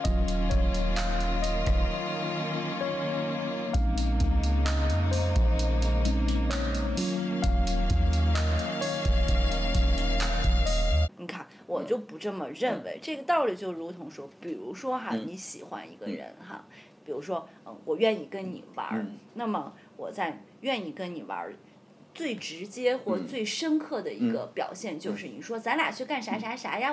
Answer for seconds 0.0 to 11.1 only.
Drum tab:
HH |xxxxxxxx--------|xxxxxxoxxxxxxxo-|xxxxxxoxxxxxxxo-|
CP |----x-----------|----x-------x---|----x-------x---|
SD |-------r--------|----------------|----------------|
BD |o-o----o--------|o-o----o--------|o-o----oo-o--o--|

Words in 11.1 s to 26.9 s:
你看，我就不这么认为。这个道理就如同说，比如说哈，嗯你喜欢一个人哈，比如说，嗯，我愿意跟你玩儿，嗯那么我在愿意跟你玩儿。最直接或嗯最深刻的一个表现就是，你说咱俩去干啥啥啥呀？